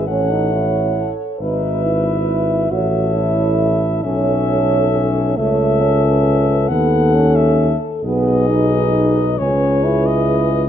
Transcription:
0.08 1.13 A1 soft
0.08 0.32 C#4 medium
0.08 1.37 A4 soft
0.08 1.40 C#5 soft
0.08 1.11 F#5 soft
0.31 0.54 D#4 medium
0.53 1.14 E4 medium
1.39 2.67 G#1 soft
1.39 1.86 D#4 medium
1.39 2.71 B4 soft
1.39 2.54 B4 soft
1.39 2.67 E5 soft
1.85 2.73 E4 medium
2.70 4.02 A1 soft
2.70 3.15 F#4 medium
2.70 4.02 A4 soft
2.70 3.87 C#5 soft
2.70 4.02 E5 soft
3.15 4.06 E4 medium
4.03 5.35 B1 soft
4.03 4.92 C#4 medium
4.03 5.35 A4 soft
4.03 5.34 C#5 medium
4.03 5.34 E5 medium
4.92 5.39 C#4 medium
5.37 6.68 C#2 medium
5.37 5.83 A3 medium
5.37 6.68 A4 medium
5.37 6.03 C#5 soft
5.37 6.70 E5 soft
5.81 6.71 C#4 medium
6.04 6.70 B4 soft
6.68 7.75 D#2 medium
6.68 7.16 B3 medium
6.68 8.01 A4 medium
6.68 8.02 A4 medium
6.68 7.37 F#5 soft
7.15 7.77 C#4 medium
7.36 7.80 E5 soft
8.03 9.36 B1 medium
8.03 8.51 B3 medium
8.03 9.24 G#4 medium
8.03 9.39 B4 medium
8.03 9.40 D#5 soft
8.50 9.39 D#4 medium
9.39 10.68 C#2 soft
9.39 9.86 C#4 medium
9.39 10.68 G#4 medium
9.39 10.68 B4 medium
9.39 10.08 C#5 medium
9.84 10.68 E4 medium
10.06 10.68 D#5 soft

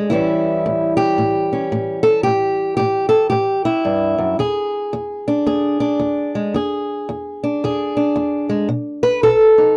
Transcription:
0.10 0.61 A2 medium
0.10 3.62 E3 soft
0.10 4.41 G3 soft
0.10 1.51 C#4 soft
0.10 0.96 E4 medium
0.66 1.15 A2 medium
0.97 2.03 G4 medium
1.18 1.68 A2 medium
1.53 2.24 C#4 soft
1.72 2.22 A2 medium
2.03 2.23 A4 loud
2.23 2.76 A2 medium
2.23 2.76 G4 medium
2.77 3.29 A2 medium
2.77 3.08 G4 medium
3.09 3.29 A4 medium
3.30 3.82 A2 medium
3.30 3.65 G4 medium
3.65 4.39 E4 medium
3.85 4.18 G2 medium
4.18 4.39 F#2 medium
4.39 4.89 E2 medium
4.39 5.46 G#4 medium
4.93 5.43 E2 medium
5.28 5.79 D4 medium
5.46 5.97 E2 medium
5.46 6.52 G#4 medium
5.80 6.52 D4 medium
5.99 6.50 E2 medium
6.35 6.53 G#3 medium
6.54 7.04 E2 medium
6.54 7.63 G#4 medium
7.09 7.58 E2 medium
7.43 7.95 D4 medium
7.64 8.13 E2 medium
7.64 8.68 G#4 medium
7.97 8.68 D4 medium
8.16 8.65 E2 medium
8.49 8.67 G#3 medium
8.69 9.19 B2 medium
9.03 9.23 B4 loud
9.23 9.73 B2 medium
9.23 9.77 A4 loud
9.58 9.77 D#4 soft

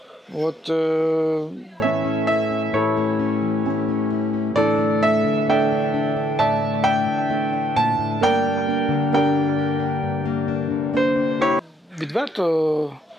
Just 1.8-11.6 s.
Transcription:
1.80 2.73 A2 medium
1.80 8.17 A2 medium
1.80 3.40 E3 medium
1.80 4.55 E3 medium
1.80 8.17 E3 medium
1.80 2.95 A3 medium
1.80 4.65 A3 medium
1.80 2.03 C#4 medium
1.80 4.53 C#4 medium
1.80 3.65 C#4 medium
1.80 2.24 E4 medium
1.80 2.24 A4 medium
1.80 2.71 A4 medium
1.80 4.66 A4 medium
1.80 2.26 E5 medium
2.04 2.50 C#4 medium
2.27 4.11 E4 medium
2.27 2.74 E5 medium
2.51 3.18 C#4 medium
2.73 4.54 A2 medium
2.73 4.53 E4 soft
2.73 4.55 G4 medium
2.73 4.53 A4 soft
2.73 4.07 C#5 medium
2.97 3.64 A3 medium
3.19 3.87 C#4 medium
3.42 4.50 E3 medium
3.66 4.51 A3 medium
3.66 4.66 C#4 medium
3.89 4.32 C#4 medium
4.12 4.52 E4 medium
4.33 4.51 C#4 soft
4.55 5.24 A2 medium
4.55 5.23 D3 medium
4.55 8.21 E3 medium
4.55 4.77 A3 medium
4.55 5.01 D4 medium
4.55 9.99 D4 medium
4.55 6.35 A4 medium
4.55 8.18 A4 medium
4.55 5.03 D5 medium
4.78 5.47 A3 medium
5.01 5.46 A3 medium
5.01 5.72 D4 medium
5.01 5.45 E5 medium
5.24 7.05 D3 medium
5.48 6.61 A3 medium
5.48 8.21 A3 medium
5.48 7.29 D4 medium
5.48 8.31 A4 medium
5.48 6.38 D5 medium
5.48 6.38 E5 medium
5.48 6.36 G5 medium
5.72 5.93 D4 medium
5.94 6.16 D4 medium
6.16 6.83 D4 medium
6.39 7.07 A2 medium
6.39 6.83 D5 medium
6.39 6.82 E5 medium
6.39 6.85 A5 medium
6.62 7.29 A3 medium
6.84 7.52 D4 medium
6.84 8.17 D5 medium
6.84 8.17 E5 medium
6.84 7.78 G5 loud
7.06 8.87 D3 medium
7.30 8.15 A3 medium
7.30 8.30 D4 medium
7.53 8.67 D4 medium
7.76 7.98 A#2 medium
7.76 8.23 A5 medium
7.99 8.21 A2 medium
8.20 11.59 G2 medium
8.20 10.01 G2 medium
8.20 11.59 G3 medium
8.20 8.65 A#3 medium
8.20 11.59 A#4 medium
8.20 9.12 A#4 medium
8.20 9.13 D5 medium
8.20 9.13 G5 loud
8.45 9.12 A#3 medium
8.67 9.11 A#3 medium
8.67 9.34 D4 medium
8.89 10.70 D3 medium
9.13 11.59 A#3 medium
9.13 10.24 A#3 medium
9.13 10.93 D4 medium
9.13 11.59 G4 medium
9.13 10.90 A#4 medium
9.13 10.90 D5 medium
9.13 10.90 G5 medium
9.35 9.78 D4 soft
9.59 11.38 G4 medium
9.80 10.47 D4 medium
10.01 11.59 G2 medium
10.01 11.59 C3 medium
10.26 10.92 A#3 medium
10.48 11.15 D4 medium
10.71 11.59 D3 medium
10.94 11.59 A#3 medium
10.94 11.59 D4 medium
10.94 11.41 C5 medium
11.16 11.59 D4 medium
11.40 11.59 E4 medium
11.40 11.59 G4 medium
11.40 11.59 C#5 medium

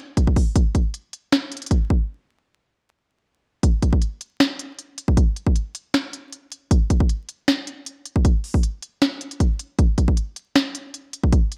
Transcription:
0.17 kick loud
0.17 closed hi-hat medium
0.27 kick medium
0.36 kick loud
0.36 open hi-hat medium
0.56 kick loud
0.56 closed hi-hat medium
0.75 kick medium
0.75 closed hi-hat medium
0.94 closed hi-hat medium
1.13 closed hi-hat medium
1.32 finger snap medium
1.32 snare loud
1.32 closed hi-hat medium
1.52 closed hi-hat medium
1.57 closed hi-hat medium
1.62 closed hi-hat medium
1.66 closed hi-hat medium
1.71 kick loud
1.71 closed hi-hat medium
1.90 kick loud
3.63 kick loud
3.63 closed hi-hat medium
3.82 kick medium
3.82 closed hi-hat medium
3.93 kick loud
4.02 closed hi-hat medium
4.21 closed hi-hat medium
4.40 finger snap medium
4.40 snare loud
4.40 closed hi-hat medium
4.59 closed hi-hat medium
4.79 closed hi-hat medium
4.98 closed hi-hat medium
5.08 kick loud
5.17 kick loud
5.17 closed hi-hat medium
5.36 closed hi-hat medium
5.47 kick loud
5.56 closed hi-hat medium
5.75 closed hi-hat medium
5.94 finger snap medium
5.94 snare loud
5.94 closed hi-hat medium
6.13 closed hi-hat medium
6.33 closed hi-hat medium
6.52 closed hi-hat medium
6.71 kick loud
6.71 closed hi-hat medium
6.90 kick loud
6.90 closed hi-hat medium
7.00 kick loud
7.09 closed hi-hat medium
7.29 closed hi-hat medium
7.48 finger snap medium
7.48 snare loud
7.48 closed hi-hat medium
7.67 closed hi-hat medium
7.86 closed hi-hat medium
8.06 closed hi-hat medium
8.16 kick loud
8.25 kick loud
8.25 closed hi-hat medium
8.44 open hi-hat medium
8.54 kick loud
8.63 closed hi-hat medium
8.82 closed hi-hat medium
9.02 finger snap medium
9.02 snare loud
9.02 closed hi-hat medium
9.21 closed hi-hat medium
9.31 closed hi-hat medium
9.40 kick loud
9.40 closed hi-hat medium
9.59 closed hi-hat medium
9.79 kick loud
9.79 closed hi-hat medium
9.98 kick loud
9.98 closed hi-hat medium
10.08 kick loud
10.17 closed hi-hat medium
10.36 closed hi-hat medium
10.56 finger snap medium
10.56 snare loud
10.56 closed hi-hat medium
10.75 closed hi-hat medium
10.94 closed hi-hat medium
11.13 closed hi-hat medium
11.23 kick loud
11.32 kick loud
11.32 closed hi-hat medium
11.52 closed hi-hat medium

